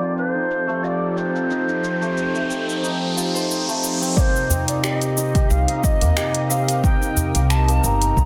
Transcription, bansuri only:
Already playing: D5
0.17 B4
0.30 C5
0.83 D5 D#5
1.17 C5
4.15 D5
4.19 C5
4.67 D5
4.82 D5
4.95 D#5
5.49 F5
5.83 D#5
6.49 F5
6.83 G5
7.50 A5
7.84 A#5

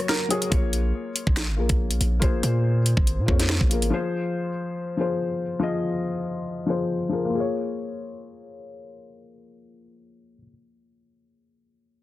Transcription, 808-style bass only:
0.52 A#1
1.27 A#1
1.48 G#1
1.58 A#1
1.69 A#1
2.01 A#1
2.22 A#1
2.43 A#2
2.97 G#1
3.18 A#2
3.28 F2
3.61 A#1
3.82 G#1

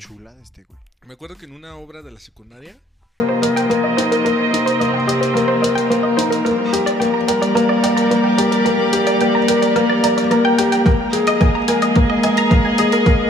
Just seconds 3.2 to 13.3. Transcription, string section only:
Already playing: C3 C4 F4 D#5 G5
3.58 A#4
6.46 G3
6.94 G4
7.24 D5
10.85 G#3
11.15 D#5
11.20 G#4

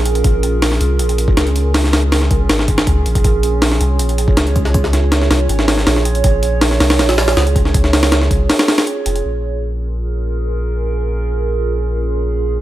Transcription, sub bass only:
Already playing: A#1
0.24 A#1
0.80 C2
0.99 A#1
1.37 C#2
2.31 C2
2.49 G#1
2.87 C#2
3.05 A#1
3.24 A#1
3.81 C2
3.99 A#1
4.36 C#2
5.30 C2
5.49 G#1
5.87 A#1
6.24 A#1
6.80 C2
6.99 A#1
7.36 C#2
8.31 C2
9.06 F1
9.25 A#1

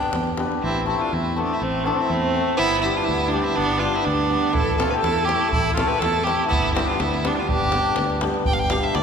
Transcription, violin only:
Already playing: G5
0.62 E4
0.89 E4
1.01 F4
1.13 E4
1.36 D4 E4
1.53 E4
1.63 C4
1.86 D4
1.92 C4 D4
2.01 E4
2.09 C4
2.57 E4
2.81 E4
2.97 F4
3.04 E4
3.27 D4
3.44 E4
3.56 D4
3.79 F4
3.95 E4
4.05 D4
4.53 A4
4.78 A4
4.90 B4
4.99 A4
5.25 G4
5.48 A4
5.73 A4
5.88 B4
5.99 A4
6.23 G4
6.48 E4
6.74 E4
6.88 F4
7.00 E4
7.27 D4
7.39 F4
7.48 G4
8.46 G5
8.53 F5
8.59 G5
8.70 F5
8.83 E5
8.95 D5

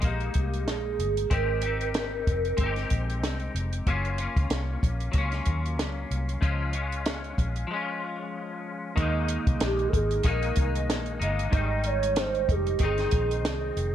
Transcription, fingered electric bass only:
0.03 A#1
0.35 C2
0.67 A#1
0.99 G1
1.31 G#1
2.27 F1
2.58 G1
2.91 A#1
3.23 C2
3.55 F1
3.87 F#1
4.37 C#2
4.50 C2
4.83 A#1
5.14 C#2
5.47 D#2
5.79 C#2
6.11 C2
6.42 C#2
7.38 A#1
8.97 D#2
9.47 C2
9.61 A#1
9.93 G#1
10.25 A#1
10.57 C2
10.89 A#1
11.21 G1
11.53 G#1
12.49 F1
12.80 G1
13.13 A#1
13.45 C2
13.77 F1

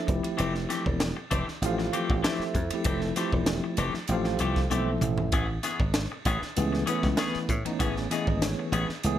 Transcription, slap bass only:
0.09 F1
0.39 F1
0.86 E1
1.31 F1
1.62 A1
2.10 A1
2.40 muted slap bass stroke
2.55 F2
2.70 muted slap bass stroke
2.85 F1
3.33 E1
3.78 F1
4.09 A1
4.41 C2
4.71 B1
5.01 A1
5.32 A1
5.80 G#1
6.26 A1
6.42 muted slap bass stroke
6.57 C#2
7.03 C#2
7.35 muted slap bass stroke
7.49 A2
7.66 muted slap bass stroke
7.80 A1
8.27 G#1
8.72 A1
9.04 C#2

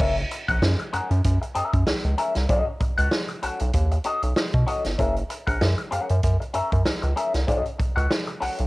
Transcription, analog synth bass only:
0.00 F#1
0.49 A#1
0.62 F#2
0.93 F#2
1.11 F#2
1.25 F#2
1.55 F#2
1.73 F#2
1.86 C#2
2.04 C#2
2.36 C2
2.49 B1
2.98 C#2
3.43 B1
3.61 B1
3.74 D#2
4.23 B1
4.54 B2
4.86 G1
4.99 F#1
5.47 A#1
5.61 F#2
5.92 F#2
6.10 F#2
6.24 F#2
6.55 F#2
6.73 F#2
6.86 C#2
7.03 C#2
7.34 C2
7.48 B1
7.97 C#2
8.42 B1
8.60 B1

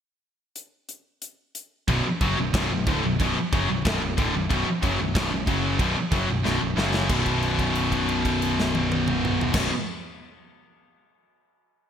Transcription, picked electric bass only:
1.88 B0
2.04 muted picked electric bass stroke
2.21 F#1
2.38 B0
2.54 B0
2.71 B0
2.87 D1
3.03 B0
3.20 B0
3.37 muted picked electric bass stroke
3.53 F#1
3.69 B0
3.86 B0
4.02 B0
4.18 D1
4.34 B0
4.51 B0
4.66 muted picked electric bass stroke
4.83 F#1
5.00 B0
5.15 B0
5.32 B0
5.47 F#1
5.79 B0
5.97 muted picked electric bass stroke
6.12 F#1
6.30 B0
6.45 B0
6.61 B0
6.78 F#1
7.10 B0
9.55 B0

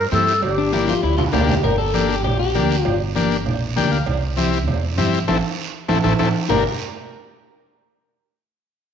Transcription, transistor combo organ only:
0.11 C4 E4 G4
0.72 A#3 D4 G4
1.32 A#3 D4 G4
1.94 A#3 D4 G4
2.55 A#3 D4 G4
3.15 A#3 D4 G4
3.76 A#3 D4 G4 G5
3.92 F5
4.37 C4 E4 G4
4.97 C4 E4 G4
5.28 C4 E4 A4
5.89 C4 E4 A4
6.03 C4 E4 A4
6.19 C4 E4 A4
6.50 D4 G4 A#4

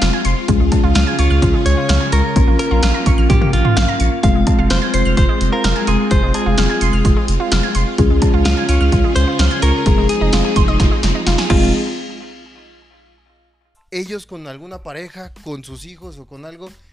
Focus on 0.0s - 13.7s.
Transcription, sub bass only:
0.02 F1
0.25 F1
0.48 C#2
0.60 C#2
0.84 C#2
0.95 C#2
1.19 C#2
1.31 C#2
1.42 C#2
1.66 C#2
1.89 C#2
2.12 C#2
2.36 A#1
2.48 A#1
2.71 A#1
2.83 A#1
3.06 A#1
3.18 A#1
3.30 A#1
3.53 A#1
3.76 A#1
4.00 A#1
4.23 F1
4.35 F1
4.58 F1
4.70 F1
4.94 F1
5.05 F1
5.17 F1
5.41 F1
5.64 F1
5.88 F1
6.11 F1
6.23 F1
6.46 F1
6.58 F1
6.81 F1
6.93 F1
7.05 F1
7.28 F1
7.52 F1
7.75 F1
7.98 C#2
8.10 C#2
8.34 C#2
8.45 C#2
8.69 C#2
8.80 C#2
8.92 C#2
9.16 C#2
9.39 C#2
9.62 C#2
9.86 F1
9.98 F1
10.21 F1
10.33 F1
10.56 F1
10.68 F1
10.80 F1
11.03 F1
11.27 F1
11.50 F1

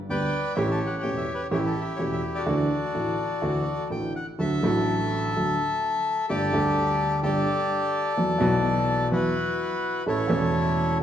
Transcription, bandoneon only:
0.10 B4 D5 G5
0.55 G4 C#5 E5
0.72 A5
0.86 F#5
1.03 G5
1.17 E5
1.35 B4
1.51 E4 G4 C#5
1.66 A4
1.81 E5
1.96 C#5
2.13 E5
2.35 F#4 A4 D5
3.91 G5
4.16 F#5
4.39 A4 E5
6.29 G4 A4 D5
7.23 G4 A4 D5
9.12 E4 F#4 B4
10.07 E4 A4 C#5

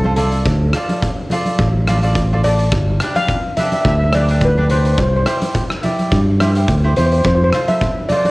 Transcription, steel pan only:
Already playing: A4
0.17 A4
2.44 D5
3.16 F5
3.57 E5
3.65 E5
3.73 E5
3.81 E5
3.88 E5
3.98 E5
4.04 E5
4.15 D5
4.45 B4
4.71 C5
4.86 C5
4.93 C5
5.02 C5
5.09 C5
5.16 C5
6.97 C5
7.06 C5
7.13 C5
7.18 C5
7.26 C5
7.35 C5
7.44 C5
7.50 C5
7.68 E5
8.09 D5
8.17 D5
8.26 D5

